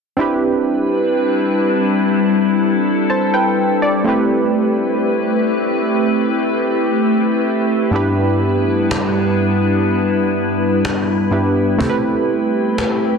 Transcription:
0.17 G3 C4 D4 E4 G4 B4
0.21 B4
2.13 A4
3.10 C5 A5
3.34 B4 G5
3.82 D5
4.04 A3 C4 E4 G4 B4
4.09 B4
7.91 G2 G3 B3 D4 E4 G4 B4
7.96 B4
8.91 cajon slap
10.85 cajon slap
11.31 G2 B3 D4 E4 G4 B4
11.78 A3 C4 E4 G4, cajon bass
11.83 A4
11.89 B4
12.78 cajon slap

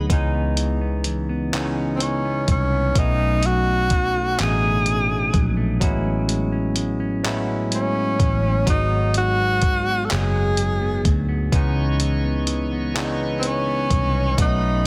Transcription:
Already playing: F#3 G#3 A3 B3 D#4 G#4 B4
0.09 C#2 C#3 E3 G#3 B3 C#4 D#4, kick, closed hi-hat
0.35 B3
0.57 E3, closed hi-hat
0.81 B3
1.04 E3, closed hi-hat
1.29 B3
1.53 C#3 E3 G#3 B3 C#4 D#4, clap, closed hi-hat
1.78 B3
1.96 C4
2.00 E3 C#4, closed hi-hat
2.25 B3
2.48 C2 E3 C#4, kick, closed hi-hat
2.72 B3
2.95 B1 B2 F#3 A3 B3 C#4 D#4, kick, closed hi-hat
3.20 A3
3.43 F#3 F#4, closed hi-hat
3.67 A3
3.90 F#3, kick, closed hi-hat
4.15 A3
4.38 A1 B2 F#3 A3 B3 C#4 D4 D#4, clap, closed hi-hat
4.42 G#4
4.48 D#4
4.63 A3
4.86 F#3, closed hi-hat
5.10 A3
5.33 A#1 F#3, kick, closed hi-hat
5.57 A3
5.80 A1 A2 F#3 G#3 B3 C#4 E4 F#4, kick, closed hi-hat
6.04 C#4
6.28 G#3, closed hi-hat
6.52 C#4
6.76 G#3, closed hi-hat
7.00 C#4
7.23 A2 F#3 G#3 B3 C#4 E4 F#4, clap, closed hi-hat
7.47 C#4
7.71 G#3, closed hi-hat
7.75 C#4
7.95 C#4
8.19 A1 G#3, kick, closed hi-hat
8.43 C#4
8.66 G#1 G#2 F#3 G#3 B3 D#4 F#4, kick, closed hi-hat
8.91 B3
9.14 F#3 F#4, closed hi-hat
9.39 B3
9.62 F#3, kick, closed hi-hat
9.87 B3
10.05 A4
10.09 F#1 G#2 F#3 G#3 B3 D#4 G#4, clap, closed hi-hat
10.34 B3
10.57 F#3, closed hi-hat
10.82 B3
11.05 D2 F#3, kick, closed hi-hat
11.29 B3
11.52 C#2 C#3 E3 G#3 B3 C#4 D#4 B4 C#5 D#5 C#6, kick, closed hi-hat
11.76 B3
12.00 E3, closed hi-hat
12.24 B3
12.47 E3, closed hi-hat
12.72 B3
12.94 C#3 E3 G#3 B3 C#4 D4 D#4, clap, closed hi-hat
13.05 D#4
13.19 B3
13.39 C4
13.43 E3, closed hi-hat
13.47 C#4
13.66 B3
13.90 C2 E3, kick, closed hi-hat
14.14 B3
14.37 B1 B2 F#3 A3 B3 C#4 D#4 F#5 B5, kick, closed hi-hat
14.41 D#4
14.62 A3

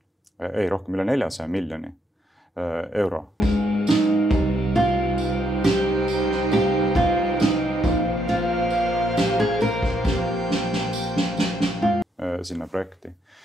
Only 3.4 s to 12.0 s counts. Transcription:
Already playing: G#2 G#3 C4 D#4 G#4
3.42 kick, ride, tambourine
3.65 ride
3.87 D#4, snare, ride, tambourine
4.30 C2 C3 G3 C4 D#4 G4, kick, ride, tambourine
4.53 ride
4.74 C3 G3 D#4 F4 C5 G5, ride, tambourine
5.18 ride, tambourine
5.63 G4, snare, ride, tambourine
6.07 ride, tambourine
6.31 snare
6.51 G3 C4 D#4 F4 G4, ride, tambourine
6.95 F4, kick, ride, tambourine
7.18 ride
7.40 D#4, snare, ride, tambourine
7.83 A#1 A#2 F3 A#3 C4 F4 C5 F5, kick, ride, tambourine
8.06 ride
8.28 F4, ride, tambourine
8.71 ride, tambourine
9.16 G4, snare, ride, tambourine
9.40 G#4
9.59 A#4 G5, ride, tambourine
9.82 kick, snare
10.04 F3 A#3 C4 G4, kick, snare, tambourine
10.51 snare
10.72 snare
10.93 tambourine
11.16 snare
11.37 snare, tambourine
11.60 snare
11.81 F2 G#3 F4 G5

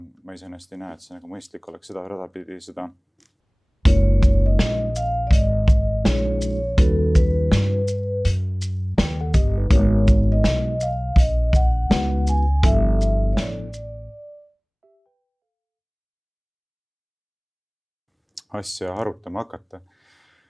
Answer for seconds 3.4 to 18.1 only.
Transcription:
3.85 F#1 G#3 C#4 D#4 F4 A#4 C#5, kick, closed hi-hat
4.23 kick, shaker
4.46 D#5
4.59 A#1, snare, closed hi-hat
4.96 F5, shaker
5.27 G#1 D5, kick
5.33 D#5, closed hi-hat
5.68 kick, shaker
6.04 A#1 G#3 C#4 D#4 F4 G#4 C#5, snare, closed hi-hat
6.42 shaker
6.77 D#2 G3 C#4 D#4 F#4 A4 B4, kick, closed hi-hat
7.15 B4, kick, shaker
7.51 G2, snare, closed hi-hat
7.88 shaker
8.25 F#2, closed hi-hat
8.62 shaker
8.98 D#2 B4 G5, snare, closed hi-hat
9.21 A4 F#5
9.34 G1 G4 D#5, kick, closed hi-hat, shaker
9.57 D#4 B4
9.70 G#1 G#3 B3 D#4 F#4 A#4 C#5, kick, closed hi-hat
10.08 kick, shaker
10.32 D#5
10.44 B1, snare, closed hi-hat
10.81 F5, shaker
11.16 A#1 D#5, kick, closed hi-hat
11.53 F#5, kick, shaker
11.90 C#2 G#3 B3 D#4 F#4 B4, snare, closed hi-hat
12.27 G#5, shaker
12.63 G1 F3 B3 D4 E4 A4 E5, kick, closed hi-hat
13.01 shaker
13.32 C#5
13.37 A1 D5, snare, closed hi-hat
13.73 shaker
14.83 G4 E5
15.06 B4 G5
15.42 A4 F5

